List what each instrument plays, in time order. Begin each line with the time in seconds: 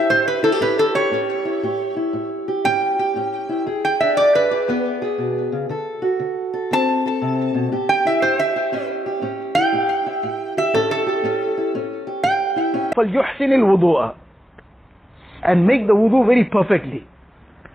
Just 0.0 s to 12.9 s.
Already playing: steel-string acoustic guitar E4 G4
0.10 steel-string acoustic guitar A2, resonator guitar played with a steel bar C5
0.28 resonator guitar played with a steel bar B4
0.43 steel-string acoustic guitar E4, resonator guitar played with a steel bar A4
0.52 steel-string acoustic guitar G4
0.61 steel-string acoustic guitar A2 C#4, resonator guitar played with a steel bar B4
0.79 resonator guitar played with a steel bar A4
0.95 steel-string acoustic guitar G4, resonator guitar played with a steel bar C#5
1.11 steel-string acoustic guitar A2 C#4
1.45 steel-string acoustic guitar E4
1.63 steel-string acoustic guitar A2 G4
1.96 steel-string acoustic guitar E4
2.13 steel-string acoustic guitar A2
2.48 steel-string acoustic guitar G4
2.64 steel-string acoustic guitar A2 C#4, resonator guitar played with a steel bar G5
2.99 steel-string acoustic guitar G4
3.16 steel-string acoustic guitar A2 C#4
3.49 steel-string acoustic guitar E4
3.66 steel-string acoustic guitar E2 G#4
3.85 resonator guitar played with a steel bar G5
4.01 steel-string acoustic guitar D4, resonator guitar played with a steel bar E5
4.17 steel-string acoustic guitar E2, resonator guitar played with a steel bar D5
4.35 resonator guitar played with a steel bar B4
4.51 steel-string acoustic guitar G#4
4.68 steel-string acoustic guitar E2 B3
5.02 steel-string acoustic guitar G#4
5.18 steel-string acoustic guitar B2
5.52 steel-string acoustic guitar C#3
5.69 steel-string acoustic guitar D3 A4
6.02 steel-string acoustic guitar F#4
6.20 steel-string acoustic guitar D3
6.54 steel-string acoustic guitar A4
6.71 steel-string acoustic guitar D3 C4, resonator guitar played with a steel bar A5
7.06 steel-string acoustic guitar A4
7.22 steel-string acoustic guitar C3
7.54 steel-string acoustic guitar B2
7.72 steel-string acoustic guitar A2 G4
7.89 resonator guitar played with a steel bar G5
8.05 steel-string acoustic guitar E4, resonator guitar played with a steel bar E5
8.22 steel-string acoustic guitar A2, resonator guitar played with a steel bar C5
8.39 resonator guitar played with a steel bar E5
8.56 steel-string acoustic guitar G4
8.72 steel-string acoustic guitar A2 C#4
9.06 steel-string acoustic guitar G4
9.22 steel-string acoustic guitar A2 C#4
9.55 steel-string acoustic guitar E4, resonator guitar played with a steel bar G5
9.72 steel-string acoustic guitar A2 G4
10.06 steel-string acoustic guitar E4
10.23 steel-string acoustic guitar A2
10.57 steel-string acoustic guitar G4, resonator guitar played with a steel bar E5
10.74 steel-string acoustic guitar A2 C#4, resonator guitar played with a steel bar A4
10.91 resonator guitar played with a steel bar A4
11.07 steel-string acoustic guitar G4
11.24 steel-string acoustic guitar A2 C#4
11.58 steel-string acoustic guitar E4
11.74 steel-string acoustic guitar A2 C#4
12.07 steel-string acoustic guitar G4
12.23 steel-string acoustic guitar A2, resonator guitar played with a steel bar G5
12.56 steel-string acoustic guitar E4
12.73 steel-string acoustic guitar A2 C#4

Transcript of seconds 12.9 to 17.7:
فَلْيُحْسِنِ الْوُضُوءَ And make the wudu very perfectly.